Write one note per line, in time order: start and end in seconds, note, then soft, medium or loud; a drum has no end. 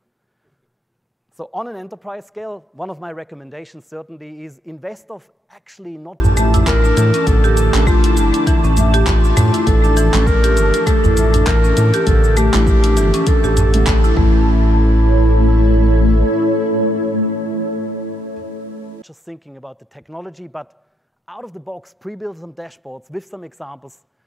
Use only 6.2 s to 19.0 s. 6.20 6.63 A1 medium
6.20 6.37 F3 medium
6.20 7.27 A3 medium
6.20 7.75 D4 medium
6.20 6.33 E4 medium
6.20 14.13 A5 medium
6.20 14.13 D6 medium
6.20 udu medium
6.24 cabasa soft
6.37 7.24 F3 medium
6.37 6.53 A3 loud
6.37 7.25 E4 medium
6.37 closed hi-hat soft
6.37 cabasa medium
6.54 6.82 E4 medium
6.54 closed hi-hat soft
6.54 udu medium
6.54 cabasa soft
6.67 6.92 A1 medium
6.67 7.29 A#4 loud
6.67 kick loud
6.67 clap medium
6.67 closed hi-hat medium
6.67 cabasa soft
6.84 6.91 D4 medium
6.84 cabasa soft
6.97 7.11 A2 loud
6.97 7.13 E3 medium
6.97 closed hi-hat soft
6.97 cabasa medium
7.14 7.42 C#4 medium
7.14 closed hi-hat soft
7.14 cabasa soft
7.27 7.69 A1 loud
7.27 7.70 D3 loud
7.27 7.70 A3 medium
7.27 7.88 A4 loud
7.27 kick loud
7.27 closed hi-hat medium
7.27 cabasa soft
7.44 7.56 G4 loud
7.44 cabasa soft
7.57 closed hi-hat soft
7.57 cabasa medium
7.73 8.19 A1 medium
7.73 7.86 F3 medium
7.73 7.86 A3 medium
7.73 7.87 D4 medium
7.73 clap medium
7.73 closed hi-hat soft
7.73 cabasa soft
7.87 8.03 A3 loud
7.87 8.19 F4 loud
7.87 kick loud
7.87 cabasa soft
8.04 8.32 E4 medium
8.04 closed hi-hat medium
8.04 cabasa soft
8.17 8.31 G1 medium
8.17 8.77 E4 medium
8.17 closed hi-hat soft
8.17 cabasa medium
8.34 8.41 D4 medium
8.34 closed hi-hat soft
8.34 cabasa soft
8.47 8.63 E3 medium
8.47 kick loud
8.47 closed hi-hat medium
8.47 cabasa soft
8.64 9.03 A1 medium
8.64 8.92 C#4 medium
8.64 cabasa soft
8.77 9.64 A3 medium
8.77 9.65 E5 medium
8.77 closed hi-hat soft
8.77 udu medium
8.77 cabasa medium
8.94 9.06 G4 loud
8.94 closed hi-hat soft
8.94 cabasa soft
9.07 9.32 A1 medium
9.07 9.68 F4 medium
9.07 kick loud
9.07 clap medium
9.07 closed hi-hat medium
9.07 cabasa soft
9.24 cabasa soft
9.37 9.51 A2 loud
9.37 9.53 A3 loud
9.37 closed hi-hat soft
9.37 udu medium
9.37 cabasa medium
9.54 9.82 E4 medium
9.54 closed hi-hat soft
9.54 cabasa soft
9.66 10.09 A1 loud
9.66 10.09 F3 medium
9.66 10.10 A3 medium
9.66 10.10 D4 medium
9.66 10.28 A4 loud
9.66 kick loud
9.66 closed hi-hat medium
9.66 cabasa soft
9.84 9.91 D4 medium
9.84 cabasa soft
9.97 10.13 E3 medium
9.97 closed hi-hat soft
9.97 cabasa medium
10.13 10.58 A1 medium
10.13 10.26 F3 medium
10.13 10.26 A3 medium
10.13 10.42 C#4 medium
10.13 10.27 D4 medium
10.13 clap medium
10.13 closed hi-hat soft
10.13 cabasa soft
10.27 10.88 A#4 loud
10.27 kick loud
10.27 cabasa soft
10.44 10.56 G4 loud
10.44 closed hi-hat medium
10.44 cabasa soft
10.57 10.71 G1 medium
10.57 closed hi-hat soft
10.57 cabasa medium
10.74 closed hi-hat soft
10.74 cabasa soft
10.87 11.03 A3 loud
10.87 11.48 A4 loud
10.87 kick loud
10.87 closed hi-hat medium
10.87 cabasa soft
11.04 11.43 A1 medium
11.04 11.32 E4 medium
11.04 udu medium
11.04 cabasa soft
11.17 12.04 F3 medium
11.17 12.05 E4 medium
11.17 closed hi-hat soft
11.17 cabasa medium
11.34 11.41 D4 medium
11.34 closed hi-hat soft
11.34 udu medium
11.34 cabasa soft
11.47 11.72 A1 medium
11.47 11.63 E3 medium
11.47 12.09 A#4 loud
11.47 kick loud
11.47 clap medium
11.47 closed hi-hat medium
11.47 cabasa soft
11.64 11.92 C#4 medium
11.64 cabasa soft
11.77 11.91 A2 loud
11.77 closed hi-hat medium
11.77 cabasa medium
11.94 12.06 G4 medium
11.94 closed hi-hat soft
11.94 cabasa soft
12.07 12.49 A1 medium
12.07 12.50 D3 loud
12.07 12.50 A3 medium
12.07 12.39 A4 loud
12.07 kick loud
12.07 closed hi-hat medium
12.07 cabasa soft
12.24 cabasa soft
12.37 12.53 A3 loud
12.37 13.29 G4 loud
12.37 closed hi-hat soft
12.37 cabasa medium
12.53 12.99 A1 medium
12.53 12.66 F3 medium
12.53 12.66 A3 medium
12.53 12.67 D4 medium
12.53 12.82 E4 medium
12.53 clap medium
12.53 closed hi-hat soft
12.53 cabasa soft
12.67 kick loud
12.67 cabasa soft
12.84 12.91 D4 medium
12.84 closed hi-hat medium
12.84 cabasa soft
12.97 13.11 G1 medium
12.97 13.13 E3 medium
12.97 closed hi-hat soft
12.97 cabasa medium
13.14 13.42 C#4 medium
13.14 closed hi-hat soft
13.14 cabasa soft
13.27 14.16 A4 medium
13.27 kick loud
13.27 closed hi-hat medium
13.27 cabasa soft
13.44 13.84 A1 medium
13.44 13.56 G4 loud
13.44 cabasa soft
13.57 closed hi-hat soft
13.57 udu medium
13.57 cabasa medium
13.74 14.18 D3 medium
13.74 14.15 A3 medium
13.74 closed hi-hat medium
13.74 cabasa soft
13.87 14.12 A1 medium
13.87 14.03 A3 loud
13.87 kick loud
13.87 clap medium
13.87 closed hi-hat medium
13.87 cabasa soft
14.04 14.17 E4 medium
14.04 cabasa soft
14.14 16.23 A1 loud
14.14 18.31 E3 medium
14.14 18.33 A3 medium
14.14 14.73 A3 medium
14.14 17.63 A3 medium
14.14 17.63 E4 medium
14.14 17.63 A4 medium
14.14 17.63 C#5 medium
14.14 kick loud
14.14 udu medium
14.20 18.34 C#4 loud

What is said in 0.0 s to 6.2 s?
So on an enterprise scale, one of my recommendations certainly is invest of actually not